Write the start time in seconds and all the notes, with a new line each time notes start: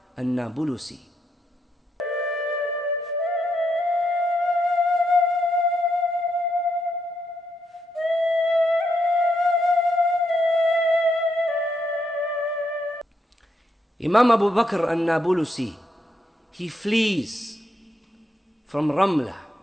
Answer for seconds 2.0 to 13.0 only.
Already playing: D5
3.19 E5
3.27 F5
3.36 E5
3.44 F5
3.54 E5
3.79 F5
7.96 E5
8.81 G5
8.85 F5
10.29 E5
11.48 D5